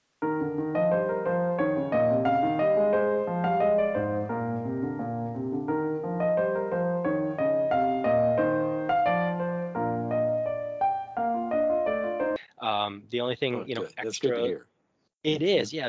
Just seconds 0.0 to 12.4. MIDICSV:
0, 0, Header, 1, 2, 480
1, 0, Start_track
1, 0, Key_signature, -3, "major"
1, 0, Tempo, 677966
1, 162, Time_signature, 2, 2, 24, 8
1, 2559, Tempo, 691244
1, 4479, Tempo, 671892
1, 5914, Key_signature, -2, "major"
1, 6399, Tempo, 695249
1, 8674, End_track
2, 0, Start_track
2, 0, Title_t, "Grand piano"
2, 0, Program_c, 0, 0
2, 156, Note_on_c, 0, 70, 53
2, 158, Note_on_c, 0, 51, 41
2, 276, Note_off_c, 0, 51, 0
2, 288, Note_on_c, 0, 50, 38
2, 402, Note_off_c, 0, 50, 0
2, 411, Note_on_c, 0, 51, 37
2, 496, Note_off_c, 0, 70, 0
2, 524, Note_off_c, 0, 51, 0
2, 528, Note_on_c, 0, 53, 42
2, 531, Note_on_c, 0, 75, 59
2, 643, Note_off_c, 0, 53, 0
2, 648, Note_on_c, 0, 72, 62
2, 651, Note_off_c, 0, 75, 0
2, 651, Note_on_c, 0, 55, 42
2, 770, Note_off_c, 0, 72, 0
2, 772, Note_on_c, 0, 70, 46
2, 825, Note_off_c, 0, 55, 0
2, 889, Note_on_c, 0, 72, 59
2, 893, Note_off_c, 0, 70, 0
2, 894, Note_on_c, 0, 53, 44
2, 1068, Note_off_c, 0, 53, 0
2, 1123, Note_on_c, 0, 73, 66
2, 1131, Note_on_c, 0, 51, 49
2, 1133, Note_off_c, 0, 72, 0
2, 1247, Note_off_c, 0, 51, 0
2, 1250, Note_on_c, 0, 49, 45
2, 1361, Note_on_c, 0, 75, 68
2, 1366, Note_off_c, 0, 49, 0
2, 1368, Note_off_c, 0, 73, 0
2, 1368, Note_on_c, 0, 46, 48
2, 1484, Note_off_c, 0, 46, 0
2, 1485, Note_on_c, 0, 48, 51
2, 1508, Note_off_c, 0, 75, 0
2, 1594, Note_on_c, 0, 77, 73
2, 1599, Note_on_c, 0, 49, 49
2, 1602, Note_off_c, 0, 48, 0
2, 1717, Note_off_c, 0, 49, 0
2, 1719, Note_on_c, 0, 51, 51
2, 1835, Note_on_c, 0, 75, 71
2, 1836, Note_off_c, 0, 51, 0
2, 1839, Note_off_c, 0, 77, 0
2, 1841, Note_on_c, 0, 55, 49
2, 1956, Note_off_c, 0, 55, 0
2, 1958, Note_on_c, 0, 56, 53
2, 2069, Note_off_c, 0, 56, 0
2, 2073, Note_on_c, 0, 72, 69
2, 2077, Note_off_c, 0, 75, 0
2, 2079, Note_on_c, 0, 56, 55
2, 2251, Note_off_c, 0, 56, 0
2, 2317, Note_on_c, 0, 53, 47
2, 2432, Note_off_c, 0, 53, 0
2, 2434, Note_off_c, 0, 72, 0
2, 2435, Note_on_c, 0, 77, 70
2, 2436, Note_on_c, 0, 55, 49
2, 2551, Note_off_c, 0, 55, 0
2, 2551, Note_on_c, 0, 75, 63
2, 2557, Note_off_c, 0, 77, 0
2, 2558, Note_on_c, 0, 56, 46
2, 2674, Note_off_c, 0, 75, 0
2, 2675, Note_on_c, 0, 74, 59
2, 2729, Note_off_c, 0, 56, 0
2, 2789, Note_on_c, 0, 72, 57
2, 2795, Note_on_c, 0, 44, 41
2, 2796, Note_off_c, 0, 74, 0
2, 2936, Note_off_c, 0, 72, 0
2, 2969, Note_off_c, 0, 44, 0
2, 3030, Note_on_c, 0, 70, 47
2, 3035, Note_on_c, 0, 46, 39
2, 3210, Note_off_c, 0, 46, 0
2, 3275, Note_on_c, 0, 48, 37
2, 3392, Note_off_c, 0, 48, 0
2, 3400, Note_on_c, 0, 50, 38
2, 3515, Note_off_c, 0, 50, 0
2, 3515, Note_on_c, 0, 46, 36
2, 3692, Note_off_c, 0, 46, 0
2, 3733, Note_off_c, 0, 70, 0
2, 3762, Note_on_c, 0, 48, 37
2, 3878, Note_off_c, 0, 48, 0
2, 3883, Note_on_c, 0, 50, 37
2, 3994, Note_on_c, 0, 70, 52
2, 3998, Note_off_c, 0, 50, 0
2, 3999, Note_on_c, 0, 51, 42
2, 4173, Note_off_c, 0, 51, 0
2, 4239, Note_on_c, 0, 53, 39
2, 4355, Note_on_c, 0, 75, 55
2, 4357, Note_off_c, 0, 70, 0
2, 4411, Note_off_c, 0, 53, 0
2, 4474, Note_on_c, 0, 72, 60
2, 4477, Note_off_c, 0, 75, 0
2, 4479, Note_on_c, 0, 55, 43
2, 4598, Note_off_c, 0, 72, 0
2, 4603, Note_on_c, 0, 70, 43
2, 4653, Note_off_c, 0, 55, 0
2, 4719, Note_on_c, 0, 72, 58
2, 4722, Note_off_c, 0, 70, 0
2, 4723, Note_on_c, 0, 53, 40
2, 4896, Note_off_c, 0, 53, 0
2, 4954, Note_on_c, 0, 73, 60
2, 4961, Note_off_c, 0, 72, 0
2, 4961, Note_on_c, 0, 51, 46
2, 5134, Note_off_c, 0, 51, 0
2, 5197, Note_on_c, 0, 75, 65
2, 5198, Note_off_c, 0, 73, 0
2, 5204, Note_on_c, 0, 49, 45
2, 5374, Note_off_c, 0, 49, 0
2, 5431, Note_on_c, 0, 77, 71
2, 5436, Note_off_c, 0, 75, 0
2, 5438, Note_on_c, 0, 48, 47
2, 5608, Note_off_c, 0, 48, 0
2, 5667, Note_on_c, 0, 75, 72
2, 5671, Note_off_c, 0, 77, 0
2, 5674, Note_on_c, 0, 46, 48
2, 5846, Note_off_c, 0, 46, 0
2, 5905, Note_on_c, 0, 72, 75
2, 5910, Note_off_c, 0, 75, 0
2, 5912, Note_on_c, 0, 51, 54
2, 6245, Note_off_c, 0, 72, 0
2, 6263, Note_off_c, 0, 51, 0
2, 6274, Note_on_c, 0, 77, 77
2, 6392, Note_on_c, 0, 74, 73
2, 6398, Note_off_c, 0, 77, 0
2, 6398, Note_on_c, 0, 53, 52
2, 6537, Note_off_c, 0, 74, 0
2, 6626, Note_on_c, 0, 72, 52
2, 6744, Note_off_c, 0, 53, 0
2, 6775, Note_off_c, 0, 72, 0
2, 6869, Note_on_c, 0, 70, 49
2, 6874, Note_on_c, 0, 46, 36
2, 6875, Note_on_c, 0, 62, 30
2, 6876, Note_on_c, 0, 65, 29
2, 7093, Note_off_c, 0, 70, 0
2, 7118, Note_on_c, 0, 75, 51
2, 7217, Note_off_c, 0, 46, 0
2, 7266, Note_off_c, 0, 62, 0
2, 7267, Note_off_c, 0, 65, 0
2, 7339, Note_off_c, 0, 75, 0
2, 7359, Note_on_c, 0, 74, 44
2, 7582, Note_off_c, 0, 74, 0
2, 7603, Note_on_c, 0, 79, 54
2, 7750, Note_off_c, 0, 79, 0
2, 7848, Note_on_c, 0, 77, 50
2, 7853, Note_on_c, 0, 58, 40
2, 7967, Note_off_c, 0, 58, 0
2, 7970, Note_on_c, 0, 65, 29
2, 8087, Note_off_c, 0, 77, 0
2, 8087, Note_on_c, 0, 75, 58
2, 8092, Note_on_c, 0, 62, 33
2, 8094, Note_off_c, 0, 65, 0
2, 8213, Note_on_c, 0, 65, 34
2, 8215, Note_off_c, 0, 62, 0
2, 8324, Note_off_c, 0, 75, 0
2, 8328, Note_off_c, 0, 65, 0
2, 8329, Note_on_c, 0, 74, 58
2, 8334, Note_on_c, 0, 57, 43
2, 8444, Note_off_c, 0, 57, 0
2, 8448, Note_on_c, 0, 65, 32
2, 8561, Note_on_c, 0, 72, 59
2, 8563, Note_off_c, 0, 74, 0
2, 8567, Note_on_c, 0, 63, 33
2, 8569, Note_off_c, 0, 65, 0
2, 8674, Note_off_c, 0, 63, 0
2, 8674, Note_off_c, 0, 72, 0
2, 8674, End_track
0, 0, End_of_file